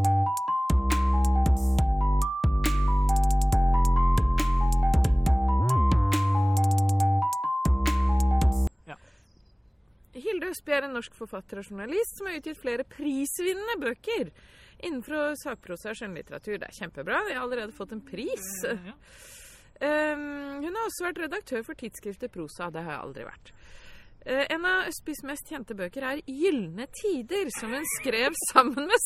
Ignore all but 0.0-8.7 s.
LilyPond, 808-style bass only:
\new Staff \with { instrumentName = "808-style bass" } { \clef bass \time 4/4 \key f \dorian \tempo 4 = 138 g,8 r4 c,4.~ c,16 c,8. | g,,4 r8 g,,2~ g,,8 | f,,4. f,,4.~ f,,16 c,16 f,,8 | c,8. c16. c,16. g,2~ g,8~ |
g,8 r4 c,4.~ c,16 c,8. | }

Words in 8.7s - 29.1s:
Ja. Hilde Østby er en norsk forfatter og journalist som har utgitt flere prisvinnende bøker innenfor sakprosa og skjønnlitteratur. Det er kjempebra. Vi har allerede fått en pris. Ja. Um, hun har også vært redaktør for tidsskriftet Prosa. Det har jeg aldri vært. Uh, en av Østbys mest kjente bøker er 'Gylne tider', som hun skrev sammen med